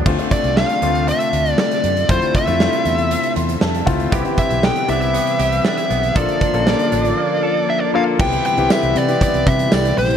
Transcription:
<<
  \new Staff \with { instrumentName = "Lead electric guitar" } { \time 4/4 \key c \major \tempo 4 = 118 r8 d''8 f''4 e''4 d''4 | c''8 e''2 r4. | r8 e''8 g''8 e''4. e''4 | d''2. e''8 f''8 |
g''8 g''8 e''8 d''8 d''8 e''8 d''8 c''8 | }
  \new Staff \with { instrumentName = "Clean electric guitar" } { \time 4/4 \key c \major r1 | r1 | <e g'>8 e'8 b8 d'16 e'16 b8 g'8 d'16 e'16 b8 | <f a'>8 d'8 bes8 d'8 bes8 a'8 d'8 bes8 |
r1 | }
  \new Staff \with { instrumentName = "Grand piano" } { \time 4/4 \key c \major << { r1 | r2 r8 c'''8 a''8 f''8 | r1 | r1 |
r1 | } \\ { <a c' d' f'>16 <a c' d' f'>4 r16 <a c' d' f'>4. r4 | <a c' e' f'>8 r16 <a c' e' f'>4. r4 r16 <a c' e' f'>16 r16 | <b c' e' g'>16 <b c' e' g'>4 r16 <c b e' g'>4. r4 | <bes d' f' a'>8 r16 <bes des' d' f' a'>4. r4 r16 <bes d' f' a'>16 r16 |
<b c' e' g'>8 r16 <b c' e' g'>8. r16 <b c' e' g'>4. r8. | } >> }
  \new Staff \with { instrumentName = "String machine" } { \clef bass \time 4/4 \key c \major << { d'1 | e''1 | b'1 | bes1 |
b'1 | } \\ { <c d a a'>1~ | <c d a a'>1 | <c e g>1 | <d f f' a'>1 |
<c e g e'>1 | } >> }
  \new Staff \with { instrumentName = "Fretless electric bass" } { \clef bass \time 4/4 \key c \major d,16 r8 c,8 r16 d,8. r16 d,8 r8 fis,8 | f,16 r8 f,8 r16 e,8. r16 e,8 f,8 des,8 | c,16 r8 b,,8 r16 c,8. r16 c,8 r8 b,,8 | bes,,16 r8 bes,,8 r16 a,,8 r2 |
c,8 r16 c,16 r16 c,16 c8 r16 c,16 c8 c,8 bes,,8 | }
  \new DrumStaff \with { instrumentName = "Drums" } \drummode { \time 4/4 <cymc bd>16 hh16 <hh bd>16 hh16 sn16 hh16 hh16 hh16 hh16 hh16 hh16 hh16 sn16 hh16 hh16 hh16 | <hh bd>16 hh16 <hh bd>16 hh16 sn16 hh16 hh16 hh16 hh16 hh16 hh16 hh16 sn16 hh16 <hh bd>16 hh16 | <hh bd>16 hh16 <hh bd>16 hh16 sn16 hh16 hh16 hh16 hh16 hh16 hh16 hh16 sn16 hh16 hh16 hh16 | <hh bd>16 hh16 <hh bd>16 hh16 sn16 hh16 hh16 hh16 r4 r4 |
<cymc bd>16 hh16 hh16 hh16 <sn tamb>16 hh16 hh16 hh16 <hh bd>16 hh16 <hh bd>16 hh16 <sn tamb>16 hh16 hho16 hh16 | }
>>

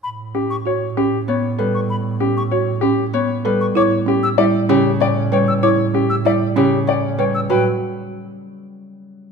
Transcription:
<<
  \new Staff \with { instrumentName = "Flute" } { \time 6/4 \key a \mixolydian \tempo 4 = 193 b''8 r4 cis'''8 r2. r8 cis'''8 | b''8 r4 cis'''8 r2. r8 cis'''8 | d'''8 r4 e'''8 e''8 r4. g''8 r8 g''8 e'''8 | d'''8 r4 e'''8 e''8 r4. g''8 r8 g''8 e'''8 |
g''8 r1 r4. | }
  \new Staff \with { instrumentName = "Grand piano" } { \time 6/4 \key a \mixolydian r4 g'8 r8 cis''8 r8 g'8 r8 cis''8 r8 b'8 r8 | r4 g'8 r8 cis''8 r8 g'8 r8 cis''8 r8 b'8 r8 | cis''8 r8 g'8 r8 d''8 r8 g'8 r8 d''8 r8 cis''8 r8 | cis''8 r8 g'8 r8 d''8 r8 g'8 r8 d''8 r8 cis''8 r8 |
b'8 r1 r4. | }
  \new Staff \with { instrumentName = "Marimba" } { \time 6/4 \key a \mixolydian r4 cis'8 r8 fis'8 r8 cis'8 r4. a'8 r8 | r4 cis'8 r8 fis'8 r8 cis'8 r4. a'8 r8 | e'8 r8 cis'8 r8 e'8 r8 cis'8 r4. b'8 r8 | e'8 r8 cis'8 r8 e'8 r8 cis'8 r4. b'8 r8 |
fis'8 r1 r4. | }
  \new Staff \with { instrumentName = "Harp" } { \clef bass \time 6/4 \key a \mixolydian << { r1 b4 g4~ | g1 b4 g4~ | g2 g4 cis4 cis'4 g4~ | g2 g4 cis4 cis'4 g4~ |
g1. | } \\ { r1. | r1. | r1. | r1. |
fis8 r1 r4. | } >> }
  \new Staff \with { instrumentName = "Double bass" } { \clef bass \time 6/4 \key a \mixolydian a,1.~ | a,1. | a,1.~ | a,1. |
a,8 r1 r4. | }
>>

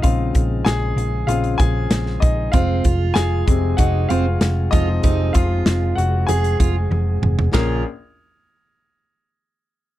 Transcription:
<<
  \new Staff \with { instrumentName = "Grand piano" } { \time 4/4 \key bes \minor \tempo 4 = 96 <f' f''>4 <aes' aes''>4 <f' f''>8 <aes' aes''>4 <ees' ees''>8 | <f' f''>4 <aes' aes''>4 <ges' ges''>8 <f' f''>4 <ees' ees''>8~ | <ees' ees''>8 <f' f''>4 <ges' ges''>8 <aes' aes''>4 r4 | <des' aes' bes'>8 r2. r8 | }
  \new Staff \with { instrumentName = "Grand piano" } { \clef bass \time 4/4 \key bes \minor <des aes c'>8 r4. <des aes c'>8 r4. | r4. <c aes c'>4. r8 <f aes c'>8 | <c aes c'>1 | bes,,8 r2. r8 | }
  \new Staff \with { instrumentName = "Steel-string acoustic guitar" } { \time 4/4 \key bes \minor r1 | c'8 f'4 r8 ees'8 c'16 r8. f'16 r16 | ees'8 f'4 r8 aes'8 f'16 r4 r16 | f'8 r2. r8 | }
  \new Staff \with { instrumentName = "Tonewheel organ" } { \clef bass \time 4/4 \key bes \minor << { <bes, des>1 | <c aes'>1~ | <c aes'>1 | <des bes aes'>8 r2. r8 | } \\ { aes1~ | aes1~ | aes1 | r1 | } >> }
  \new Staff \with { instrumentName = "Picked electric bass" } { \clef bass \time 4/4 \key bes \minor bes,,8 bes,,8 bes,,8 bes,,8 bes,,8 bes,,8 bes,,8 bes,,8 | f,,8 f,,8 f,,8 f,,8 f,,8 f,,8 f,,8 f,,8 | f,,8 f,,8 f,,8 f,,8 f,,8 f,,8 f,,8 f,,8 | bes,,8 r2. r8 | }
  \new DrumStaff \with { instrumentName = "Drums" } \drummode { \time 4/4 <hh bd>8 <hh bd>8 <hh sn>8 hh8 hh16 hh16 <hh bd>8 <hh sn>16 sn16 <hh bd>8 | <hh bd>8 <hh bd>8 <hh sn>8 <hh bd>8 <hh bd>8 hh8 <hh sn>8 <hh bd>8 | <hh bd>8 <hh bd>8 <hh sn>8 hh8 hh16 hh16 <hh bd>8 tommh8 toml16 tomfh16 | <bd rb sn>4 r4 r4 r4 | }
>>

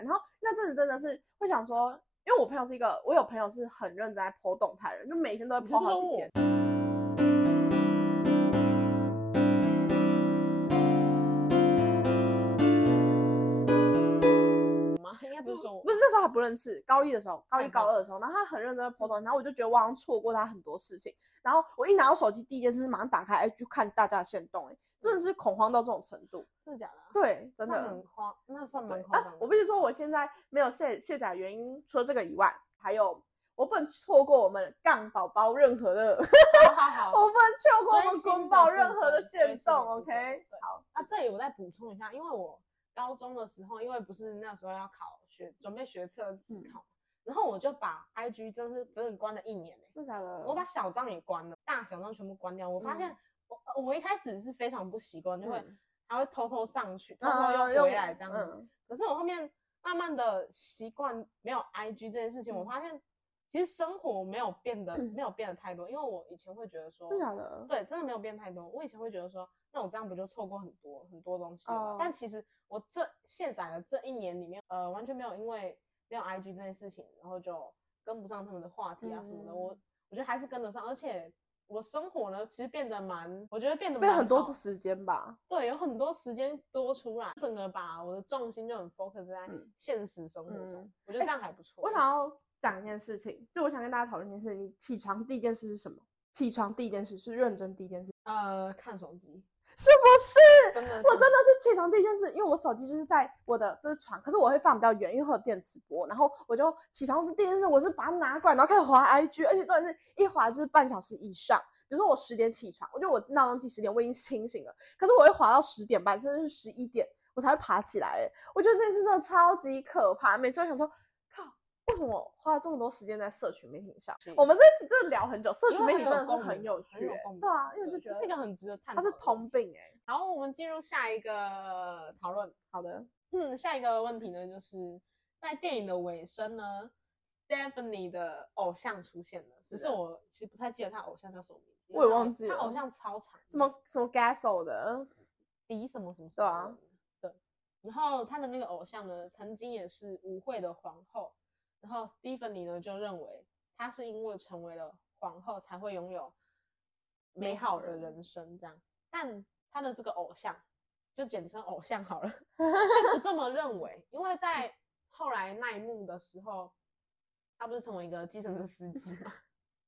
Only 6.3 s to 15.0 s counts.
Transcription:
\new Staff \with { instrumentName = "Nylon-string guitar" } { \time 4/4 \key a \minor \tempo 4 = 111 << { <g c' d'>4. <g c' d'>4 <g c' d'>4 <g c' d'>8 | <g c' d'>4 r8 <g c' d'>4 <g c' d'>4. | <g c' f'>4. <g c' f'>4 <g c' f'>4 <a d' f'>8~ | <a d' f'>4. <d' gis' b'>4 <d' gis' b'>4. | } \\ { a,2 e2 | a,2 e2 | d2 a,2 | b,2 e2 | } >> }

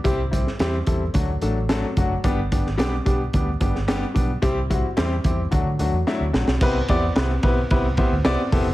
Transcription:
<<
  \new Staff \with { instrumentName = "Grand piano" } { \time 4/4 \key c \lydian \tempo 4 = 110 <g c' e' g'>16 r16 <g c' e' g'>16 r16 <g c' e' g'>16 r16 <g c' e' a'>16 r16 <fis a d' fis'>16 r16 <fis a d' a'>16 r16 <fis a d' a'>16 r16 <fis a d' fis'>16 r16 | <g b d' g'>16 r16 <g b d' g'>16 r16 <g b d' g'>16 r16 <g b d' g'>16 r16 <g b d' g'>16 r16 <g b d' g'>16 r16 <g b d' g'>16 r16 <g b d' g'>16 r16 | <g c' e' g'>16 r16 <g c' e' fis'>16 r16 <g c' e' g'>16 r16 <g c' e' g'>16 r16 <fis a d' fis'>16 r16 <fis a d' fis'>16 r16 <fis a d' e'>16 r16 <fis a d' fis'>16 r16 | <b c' e' g' b'>16 r16 <b c' e' g' d''>16 r16 <b c' e' g' b'>16 r16 <b c' e' g' b'>16 r16 <b c' e' g' b'>16 r16 <b c' e' g' c''>16 r16 <b c' e' g' d''>16 r16 <b c' e' g' a'>16 r16 | }
  \new Staff \with { instrumentName = "Fingered electric bass" } { \clef bass \time 4/4 \key c \lydian c,4 e,8 e,8 d,8 a,,4 fis,,8 | g,,4 b,,8 b,,8 d,8 g,,4 b,,8 | c,4 e,8 e,8 d,16 d16 d,16 e,16 r16 d,16 bes,,16 b,,16 | c,8 e,8 c,8 b,,8 c,8. d,16 c,16 r16 f,,16 fis,,16 | }
  \new DrumStaff \with { instrumentName = "Drums" } \drummode { \time 4/4 <hh bd>8 <hh bd>16 sn16 <hh sn>8 <hh bd>8 <hh bd>8 hh8 <hh sn>8 <hh bd>8 | <hh bd>8 <hh bd>16 sn16 <hh sn>8 <hh bd>8 <hh bd>8 <hh bd>16 sn16 <hh sn>8 <hh bd>8 | <hh bd>8 <hh bd>8 <hh sn>8 <hh bd>8 <hh bd>8 hh8 sn8 sn16 sn16 | <cymc bd>8 <bd cymr>8 <cymr sn>8 <bd cymr>8 <bd cymr>8 <bd cymr>8 <cymr sn>8 <hho bd cymr>8 | }
>>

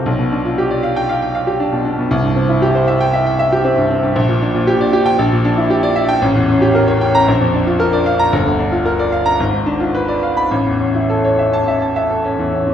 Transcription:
\new Staff \with { instrumentName = "Grand piano" } { \time 4/4 \key g \mixolydian \tempo 4 = 115 << { r4. r16 g''8 r4. r16 | r4. r16 g''8 r4. r16 | \key a \phrygian r4. r16 g''16 r4. r16 g''16 | r4. r16 bes''16 r4. r16 bes''16 |
r4. r16 bes''16 r4. r16 b''16 | r4. r16 a''8 r4. r16 | } \\ { b,,16 b,16 d'16 f'16 g'16 d''16 f''8 f''16 g''16 f''16 g'16 d'16 b,16 d'16 b,16 | c,16 g,16 c'16 e'16 g'16 c''16 e''8 e''16 g''16 e''16 g'16 c'16 g,16 c'16 g,16 | bes,,16 bes,16 d'16 bes,16 g'16 d''16 g'8 bes,,16 bes,16 d'16 e'16 g'16 d''16 e''8 | a,,16 e,16 cis'16 g'16 bes'16 cis''16 g''8 bes,,16 f,16 d'16 f'16 bes'16 d''16 f''8 |
g,,16 d,16 d'16 f'16 bes'16 d''16 f''8 gis,,16 gis,16 d'16 eis'16 b'16 d''16 eis''8 | a,,16 e,16 cis'16 e'16 a'16 cis''16 e''8 e''16 a''16 e''16 a'16 cis'16 e,16 cis'16 e,16 | } >> }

